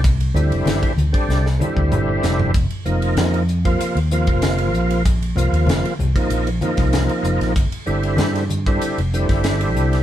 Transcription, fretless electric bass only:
\new Staff \with { instrumentName = "Fretless electric bass" } { \clef bass \time 4/4 \key g \phrygian \tempo 4 = 96 c,8 d,16 f,,16 g,,16 r16 d,16 r16 c,8 r16 d,16 g,,8 f,,8 | f,,16 r16 f,,8 f,4 r16 ees,8 f,,8. bes,,8~ | bes,,8 c,16 ees,16 f,,16 r16 c,16 r16 bes,,8 r16 c,8 r16 f,,16 bes,,16 | g,,16 r16 g,,8 g,4 r16 f,,8 g,,8. c,8 | }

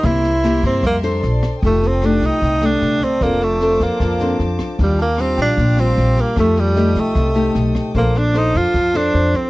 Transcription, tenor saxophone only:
\new Staff \with { instrumentName = "Tenor saxophone" } { \time 4/4 \key bes \major \tempo 4 = 152 e'4. c'8 bes8 r4. | a8 c'8 d'8 ees'4 d'4 c'8 | bes8 a4 bes4. r4 | g8 bes8 c'8 d'4 c'4 bes8 |
a8 g4 a4. r4 | bes8 d'8 ees'8 f'4 d'4 c'8 | }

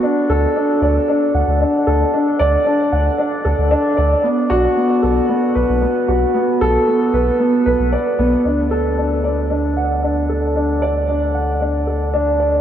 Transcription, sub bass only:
\new Staff \with { instrumentName = "Sub bass" } { \clef bass \time 4/4 \key b \minor \tempo 4 = 114 r8 d,16 r8. d,16 r8. d,16 d,16 r8 d,16 r16 | r8 d,16 r8. d,16 r8. d,16 d,16 r8 d,16 r16 | r8 b,,16 r8. b,,16 r8. b,,16 b,,16 r8 b,,16 r16 | r8 b,,16 r8. b,,16 r8. b,,16 b,,16 r8 b,,16 r16 |
d,1~ | d,1 | }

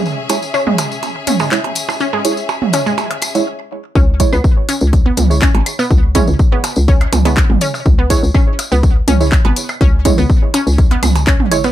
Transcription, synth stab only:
\new Staff \with { instrumentName = "Synth stab" } { \time 4/4 \key cis \minor \tempo 4 = 123 r8 <gis e' cis''>16 r2 r16 <gis e' cis''>16 r8. | r8 <gis e' cis''>16 r2 <gis e' cis''>16 r4 | r8 <gis e' cis''>16 r2 <gis e' cis''>16 r4 | r8 <gis e' cis''>16 r2 <gis e' cis''>16 r4 |
r8 <gis e' cis''>16 r2 <gis e' cis''>16 r4 | r8 <gis e' cis''>16 r2 r8. <gis e' cis''>16 r16 | }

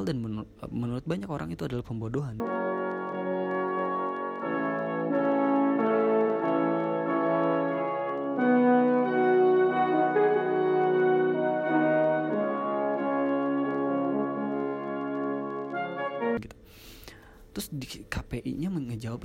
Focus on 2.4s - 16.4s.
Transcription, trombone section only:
\new Staff \with { instrumentName = "Trombone section" } { \clef bass \time 3/4 \key cis \mixolydian \tempo 4 = 91 <cis cis'>4 <cis cis'>2 | <cis cis'>4 <cis cis'>4 <cis cis'>4 | <cis cis'>4 <cis cis'>2 | <dis b>4 <dis b>4 <dis b>4 |
<dis b>2 <dis b>4 | <cis cis'>4 <cis cis'>4 <cis cis'>4 | <cis cis'>2 \tuplet 3/2 { eis8 cis8 ais,8 } | }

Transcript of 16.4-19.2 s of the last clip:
gitu. Terus di KPI-nya ngejawab